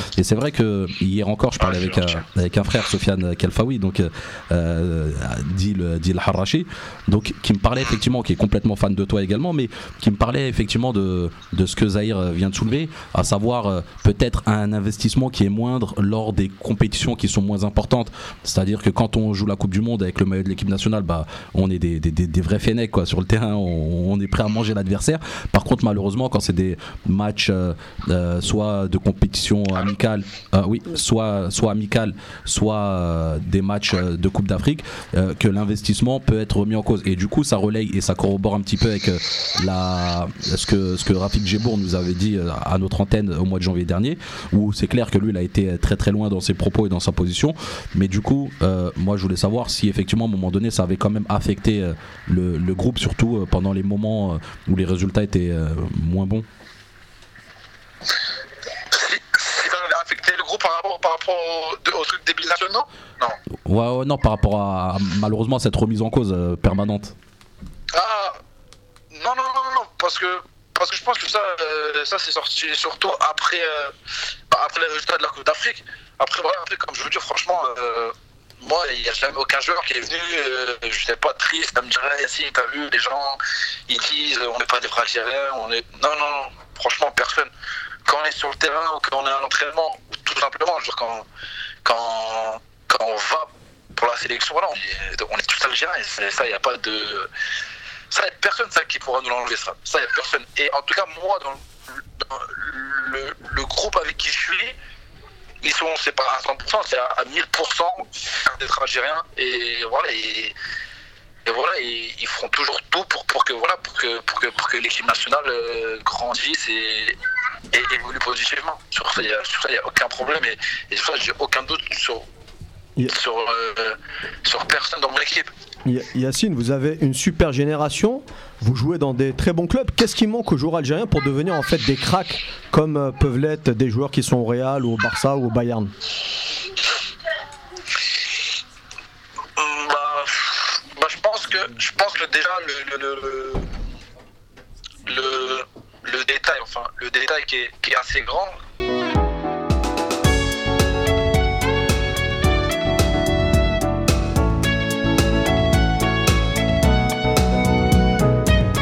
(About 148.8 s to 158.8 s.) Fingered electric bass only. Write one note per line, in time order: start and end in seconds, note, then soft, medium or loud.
150.25 150.47 F#1 medium
150.66 150.77 F#1 medium
150.80 151.02 F#1 medium
151.07 151.29 F#1 medium
151.34 151.57 F#1 medium
151.61 151.84 F#1 medium
151.89 152.12 F#1 medium
152.17 152.39 E1 medium
152.44 152.67 F#1 medium
152.85 152.96 F#1 medium
152.99 153.22 F#1 medium
153.27 153.49 F#1 medium
153.53 153.76 F#1 medium
153.82 154.04 F#1 medium
154.09 154.31 F#1 medium
154.36 154.81 A1 medium
155.04 155.16 A1 medium
155.19 155.41 A1 medium
155.46 155.69 A1 medium
155.73 155.96 A1 medium
156.01 156.23 A1 medium
156.28 156.51 A1 medium
156.55 156.78 A1 medium
156.83 157.05 B1 loud
157.24 157.35 B1 medium
157.38 157.60 B1 medium
157.65 157.87 B1 medium
157.92 158.15 B1 medium
158.19 158.42 B1 medium
158.47 158.70 B1 medium
158.75 158.82 E1 medium